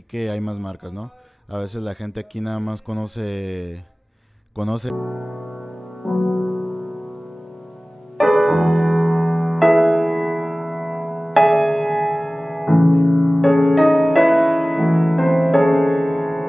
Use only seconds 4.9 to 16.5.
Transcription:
4.90 8.51 B2 soft
4.90 6.03 F#3 soft
4.90 8.51 A3 soft
4.90 8.21 D4 medium
6.05 8.50 F#3 soft
6.05 8.51 B3 soft
8.20 8.50 D4 medium
8.20 9.53 G#4 medium
8.20 9.54 B4 medium
8.20 9.53 D5 medium
8.47 12.68 E2 soft
8.47 12.66 E3 soft
8.47 12.69 G#3 soft
8.51 12.70 D4 soft
8.51 12.70 F#4 medium
9.62 11.30 E4 medium
9.62 11.30 G#4 medium
9.62 11.30 B4 medium
9.62 11.30 E5 medium
11.36 12.34 G#4 medium
11.36 12.34 D5 medium
11.36 12.34 E5 medium
11.36 12.34 G#5 loud
12.67 16.49 A2 medium
12.67 16.49 C#3 medium
12.67 14.74 E3 medium
13.44 13.75 C#4 medium
13.44 13.75 G#4 medium
13.44 13.75 A4 medium
13.44 13.75 C#5 medium
13.77 14.10 D#4 medium
13.77 14.09 D#5 medium
14.16 15.13 E4 medium
14.16 15.13 B4 medium
14.16 15.13 C#5 medium
14.16 15.13 E5 medium
14.76 16.49 E3 soft
14.76 16.49 A3 soft
14.76 16.49 F#4 soft
15.18 15.49 C4 medium
15.18 15.50 C5 medium
15.54 16.49 C#4 medium
15.54 16.49 G#4 medium
15.54 16.49 A4 medium
15.54 16.49 C#5 medium

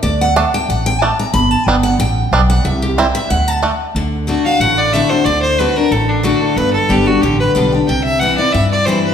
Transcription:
0.03 0.43 D2 loud
0.03 0.20 D5 loud
0.21 0.36 F#5 loud
0.36 0.44 A3 medium
0.36 0.39 D4 medium
0.36 0.53 A5 medium
0.54 0.69 G5 loud
0.69 1.09 A1 medium
0.69 0.86 F#5 medium
0.86 1.01 G5 loud
1.01 1.10 A3 medium
1.01 1.04 D4 medium
1.01 1.18 A5 loud
1.19 1.33 A#5 loud
1.33 1.54 G1 loud
1.33 1.51 B5 loud
1.51 1.66 A5 loud
1.66 1.95 G1 loud
1.66 1.75 G3 medium
1.66 1.75 B3 medium
1.66 1.75 D4 medium
1.66 1.83 G5 medium
1.83 1.99 F#5 loud
1.99 2.27 A1 medium
1.99 2.46 G5 loud
2.32 2.60 B1 medium
2.32 2.40 G3 medium
2.32 2.40 B3 medium
2.32 2.41 D4 medium
2.50 2.65 F#5 loud
2.65 3.05 C2 loud
2.65 2.82 E5 medium
2.82 2.97 G4 medium
2.98 3.06 G3 medium
2.98 3.06 C4 medium
2.98 3.06 E4 medium
2.98 3.15 C5 medium
3.15 3.30 E5 loud
3.30 3.70 D2 medium
3.30 3.48 F#5 loud
3.48 3.57 A5 loud
3.63 3.70 A3 medium
3.63 3.65 D4 medium
3.95 4.35 D2 loud
3.95 4.26 D3 medium
4.27 4.44 D3 medium
4.27 4.45 A3 medium
4.27 4.45 D4 medium
4.27 4.45 F#4 medium
4.45 4.61 D4 soft
4.45 4.61 F#4 medium
4.45 4.62 F5 loud
4.60 5.00 A1 medium
4.60 5.23 A2 medium
4.60 4.80 F#5 medium
4.78 4.94 D5 medium
4.93 5.10 D3 medium
4.93 5.11 A3 loud
4.93 5.11 D4 loud
4.93 5.09 F#4 loud
4.93 5.11 E5 loud
5.10 5.26 D4 medium
5.10 5.25 F#4 medium
5.10 5.26 C5 medium
5.25 5.65 D2 medium
5.25 5.58 D3 medium
5.25 5.42 D5 loud
5.42 5.60 C5 loud
5.59 5.76 D3 medium
5.59 5.76 A3 medium
5.59 5.76 D4 medium
5.59 5.75 F#4 medium
5.59 5.78 B4 medium
5.76 5.92 D4 medium
5.76 5.91 F#4 medium
5.76 5.93 A#4 loud
5.91 6.31 A1 medium
5.91 6.54 A2 medium
5.91 6.10 A4 medium
6.09 6.25 D4 medium
6.23 6.55 D3 medium
6.23 6.55 A3 medium
6.23 6.56 D4 loud
6.23 6.43 F#4 medium
6.23 6.56 F#4 loud
6.42 6.58 A4 medium
6.56 6.76 G1 loud
6.56 7.20 G2 medium
6.56 6.73 B4 loud
6.73 6.92 A4 loud
6.89 7.17 G1 loud
6.89 7.06 G3 medium
6.89 7.06 B3 medium
6.89 7.06 D4 medium
6.89 7.08 G4 medium
6.89 7.04 G4 medium
7.06 7.22 D4 medium
7.06 7.23 F#4 medium
7.06 7.21 G4 medium
7.22 7.50 A1 medium
7.22 7.85 D3 medium
7.22 7.39 G4 medium
7.40 7.49 B4 medium
7.55 7.83 B1 medium
7.55 7.72 G3 medium
7.55 7.72 B3 loud
7.55 7.72 D4 medium
7.55 7.71 G4 loud
7.72 7.88 D4 soft
7.72 7.87 G4 medium
7.87 8.28 C2 medium
7.87 8.51 C3 medium
7.87 8.03 G5 medium
8.04 8.21 E5 loud
8.20 8.37 E3 medium
8.20 8.38 G3 medium
8.20 8.38 C4 medium
8.20 8.37 E4 loud
8.20 8.37 F#5 loud
8.38 8.53 C4 medium
8.38 8.53 E4 medium
8.38 8.54 D5 medium
8.53 8.94 G2 medium
8.53 9.13 G2 medium
8.53 8.70 E5 loud
8.71 8.87 D5 medium
8.85 9.13 E3 medium
8.85 9.13 G3 loud
8.85 9.13 C4 medium
8.85 9.13 E4 loud
8.85 9.03 C5 medium
9.04 9.13 B4 medium

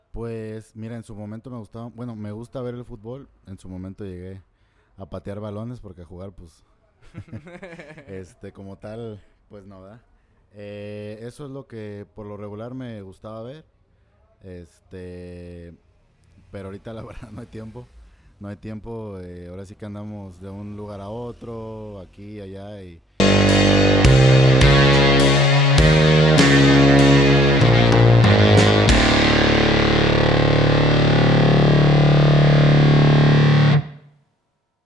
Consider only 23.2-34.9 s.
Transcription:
23.20 24.01 G1 loud
23.20 24.03 G2 loud
23.49 crash medium
24.05 24.58 C2 loud
24.05 24.60 C3 loud
24.05 kick loud
24.05 crash medium
24.61 25.44 C#2 loud
24.61 25.76 C#3 loud
24.61 kick loud
24.61 crash medium
24.92 snare soft
25.19 crash medium
25.77 26.34 D#2 medium
25.77 26.36 D#3 loud
25.77 kick loud
25.77 crash medium
26.38 27.57 C#2 loud
26.38 27.59 C#3 loud
26.38 snare loud
26.38 crash medium
26.99 crash medium
27.60 28.20 A#1 loud
27.60 28.22 A#2 loud
27.60 high tom medium
27.92 mid tom medium
28.24 28.85 G#1 medium
28.24 28.87 G#2 loud
28.24 mid tom medium
28.57 snare loud
28.87 33.65 D1 loud
28.87 33.68 D2 medium
28.87 33.70 A2 medium
28.87 kick loud
28.87 crash medium
28.91 33.72 D3 loud

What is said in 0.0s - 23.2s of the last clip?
Pues mira, en su momento me gustaba, bueno, me gusta ver el fútbol. En su momento llegué a patear balones porque a jugar, pues, este, como tal, pues no, ¿verdad? Eh, eso es lo que por lo regular me gustaba ver. Este, pero ahorita la verdad no hay tiempo no hay tiempo, eh, ahora sí que andamos de un lugar a otro, aquí y allá, y